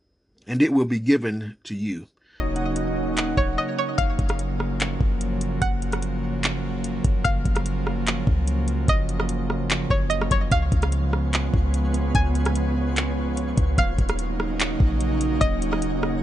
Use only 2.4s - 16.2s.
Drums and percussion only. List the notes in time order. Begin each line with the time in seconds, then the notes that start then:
2.56 closed hi-hat
2.76 closed hi-hat
3.17 clap, closed hi-hat
3.37 kick
3.98 kick, closed hi-hat
4.19 kick, closed hi-hat
4.29 cross-stick, closed hi-hat
4.39 closed hi-hat
4.60 cross-stick
4.80 clap, closed hi-hat
5.01 kick
5.21 closed hi-hat
5.41 closed hi-hat
5.62 kick, closed hi-hat
5.82 closed hi-hat
5.92 cross-stick, closed hi-hat
6.02 closed hi-hat
6.44 clap, closed hi-hat
6.84 closed hi-hat
7.04 kick, closed hi-hat
7.25 kick, closed hi-hat
7.45 kick, closed hi-hat
7.56 cross-stick, closed hi-hat
7.66 closed hi-hat
7.87 cross-stick
8.07 clap, closed hi-hat
8.27 kick
8.47 closed hi-hat
8.68 closed hi-hat
8.88 kick, closed hi-hat
9.09 closed hi-hat
9.20 cross-stick
9.29 closed hi-hat
9.50 cross-stick
9.70 clap, closed hi-hat
9.90 kick
10.11 closed hi-hat
10.22 cross-stick
10.31 kick, closed hi-hat
10.52 kick, closed hi-hat
10.72 kick, closed hi-hat
10.82 cross-stick, closed hi-hat
10.92 closed hi-hat
11.13 cross-stick
11.33 clap, closed hi-hat
11.54 kick
11.74 closed hi-hat
11.94 closed hi-hat
12.15 kick, closed hi-hat
12.35 closed hi-hat
12.45 cross-stick, closed hi-hat
12.55 closed hi-hat
12.97 clap, closed hi-hat
13.37 closed hi-hat
13.58 kick, closed hi-hat
13.78 kick, closed hi-hat
13.99 kick, closed hi-hat
14.09 cross-stick, closed hi-hat
14.19 closed hi-hat
14.40 cross-stick
14.60 clap, closed hi-hat
14.80 kick
15.01 closed hi-hat
15.21 closed hi-hat
15.41 kick, closed hi-hat
15.62 closed hi-hat
15.73 cross-stick
15.82 closed hi-hat
16.03 cross-stick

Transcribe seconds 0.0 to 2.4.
and it will be given to you.